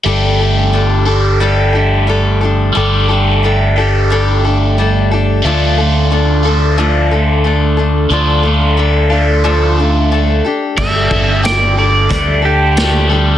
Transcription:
<<
  \new Staff \with { instrumentName = "Pedal steel guitar" } { \time 4/4 \key g \dorian \tempo 4 = 90 r1 | r1 | r1 | r1 |
e''4 d''8 d''4 g'4 r8 | }
  \new Staff \with { instrumentName = "Steel-string acoustic guitar" } { \time 4/4 \key g \dorian <g d' g' a'>8 <d' g' a'>8 <g d' g' a'>8 <d' g' a'>8 <g d' g' a'>8 <d' g' a'>8 <g d' g' a'>8 <d' g' a'>8 | <g d' g' a'>8 <d' g' a'>8 <g d' g' a'>8 <d' g' a'>8 <g d' g' a'>8 <d' g' a'>8 <g d' g' a'>8 <d' g' a'>8 | <d f a d' a'>8 <a d' a'>8 <a d' a'>8 <a d' a'>8 <d f a d' a'>8 <a d' a'>8 <a d' a'>8 <a d' a'>8 | <d f a d' a'>8 <a d' a'>8 <a d' a'>8 <a d' a'>8 <d f a d' a'>8 <a d' a'>8 <a d' a'>8 <d' g' a'>8 |
<g a d' g' a'>8 <d' g' a'>8 <a d' g' a'>8 <d' g' a'>8 <g a d' g' a'>8 <d' g' a'>8 <a d' g' a'>8 <d' g' a'>8 | }
  \new Staff \with { instrumentName = "Overdriven electric guitar" } { \time 4/4 \key g \dorian <g a d' g'>4. <g a d' g'>2~ <g a d' g'>8 | <g a d' g'>4. <g a d' g'>2~ <g a d' g'>8 | <d a d' f'>4. <d a d' f'>2~ <d a d' f'>8 | <d a d' f'>4. <d a d' f'>2 r8 |
g8 a8 g'8 d'8 a8 d'8 a8 g8 | }
  \new Staff \with { instrumentName = "Fingered electric bass" } { \clef bass \time 4/4 \key g \dorian g,,1 | g,,1 | d,1 | d,2.~ d,8 r8 |
g,,8 g,,4. d,2 | }
  \new DrumStaff \with { instrumentName = "Drums" } \drummode { \time 4/4 r4 r4 r4 r4 | r4 r4 r4 r4 | r4 r4 r4 r4 | r4 r4 r4 r4 |
<cymc bd>8 bd8 <hh sn>4 <hh bd>4 <hh sn>4 | }
>>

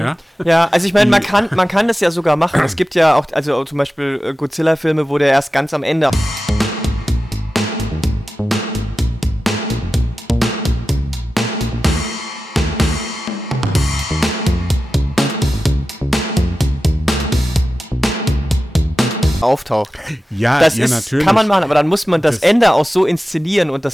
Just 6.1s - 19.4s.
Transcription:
<<
  \new Staff \with { instrumentName = "FM bass" } { \clef bass \time 4/4 \key des \lydian \tempo 4 = 126 aes,,8 r16 aes,8 r16 aes,,8 bes,,8 aes,,8 aes,16 r16 aes,,16 ees,16 | aes,,8 r16 aes,8 r16 aes,,8 bes,,8 aes,,8 aes,16 r16 bes,,16 f,,16 | bes,,8 r16 bes,8 r16 bes,,8 des,8 bes,,8 bes,16 r16 bes,,16 bes,,16 | ees,8 r4 ees,8 ees,8 r4. |
des,8. ees,8 r16 f,8. r16 des,8 des16 r16 des,16 aes,,16 | des,8 r16 des,8 r16 f,8 des,8 ees,8 des,8 b,,8~ | b,,8. b,,8 r16 des,8. r16 dis,8 b,16 r16 dis,16 fis,,16 | }
  \new DrumStaff \with { instrumentName = "Drums" } \drummode { \time 4/4 <cymc hh bd>8 hh16 bd16 <hh sn>8 <hh bd>8 <hh bd>8 hh8 <hh sn>8 hh8 | <hh bd>8 hh8 <hh sn>8 hh8 <hh bd>8 <hh bd>8 <hh sn>8 hh8 | <hh bd>8 hh16 bd16 <hh sn>8 <hh bd>8 <hh bd>8 hh8 <hh sn>8 hh8 | <cymc bd sn>4 r8 <bd sn>8 <cymc bd sn>4 tommh8 toml16 tomfh16 |
<cymc hh bd>8 hh8 <hh sn tamb>8 <hh bd>8 <hh bd>8 <hh bd>8 <hh sn tamb>16 hh16 <hho bd>8 | <hh bd>8 hh8 <hh sn tamb>8 <hh bd>8 <hh bd>8 <hh bd>8 <hh sn tamb>16 hh16 <hho bd>8 | <hh bd>8 hh8 <hh sn tamb>8 <hh bd>8 <hh bd>8 <hh bd>8 <hh sn tamb>16 hh16 <hho bd>8 | }
>>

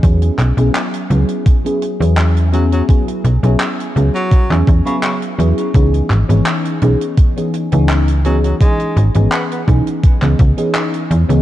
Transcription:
<<
  \new Staff \with { instrumentName = "FM electric piano" } { \time 4/4 \key e \major \tempo 4 = 84 <fis b cis' e' gis'>8. <fis b cis' e' gis'>8. <fis b cis' e' gis'>8. <fis b cis' e' gis'>8 <fis b cis' e' gis'>8. <fis b cis' e' gis'>8 | <fis b cis' e' gis'>8. <fis b cis' e' gis'>8. <fis b cis' e' gis'>8. <fis b cis' e' gis'>8 <fis b cis' e' gis'>8. <fis b cis' e' gis'>8 | <e b cis' dis' gis'>8. <e b cis' dis' gis'>8. <e b cis' dis' gis'>8. <e b cis' dis' gis'>8 <e b cis' dis' gis'>8. <e b cis' dis' gis'>8 | <e b cis' dis' gis'>8. <e b cis' dis' gis'>8. <e b cis' dis' gis'>8. <e b cis' dis' gis'>8 <e b cis' dis' gis'>4 <e b cis' dis' gis'>16 | }
  \new Staff \with { instrumentName = "Tenor saxophone" } { \clef bass \time 4/4 \key e \major r2. r8 fis16 fis16 | r4. r16 fis8 r8 cis16 cis16 r8. | r2. r8 fis16 fis16 | gis8 r8 b16 b16 r2 r8 | }
  \new Staff \with { instrumentName = "FM bass" } { \clef bass \time 4/4 \key e \major e,8 b,,16 b,,16 r8 cis,16 r4 e,4~ e,16 | r8 b,,16 b,,16 r8 cis,16 r8 e,16 e,16 r8. e,16 r16 | cis,8 gis,,16 gis,,16 r8 b,,16 r4 cis,4~ cis,16 | r8 gis,,16 gis,,16 r8 b,,16 r8 cis,16 cis,16 r8. e,16 cis,16 | }
  \new DrumStaff \with { instrumentName = "Drums" } \drummode { \time 4/4 <hh bd>16 hh16 <hc hh>16 hh16 <hc hh>16 hh16 hh16 hh16 <hh bd>16 hh16 hh16 hh16 <hc hh>16 hh16 hh16 hh16 | <hh bd>16 hh16 hh16 hh16 <hc hh>16 hh16 hh16 hh16 <hh bd>16 <hc hh>16 <hh bd>16 hh16 <hc hh>16 hh16 hh16 hh16 | <hh bd>16 hh16 <hc hh>16 hh16 <hc hh>16 hh16 hh16 hh16 <hh bd>16 hh16 hh16 hh16 <hc hh>16 hh16 hh16 hh16 | <hh bd>16 hh16 hh16 hh16 <hc hh>16 hh16 <hh bd>16 hh16 <hh bd>16 <hc hh>16 <hh bd>16 hh16 <hc hh>16 hh16 hh16 hh16 | }
>>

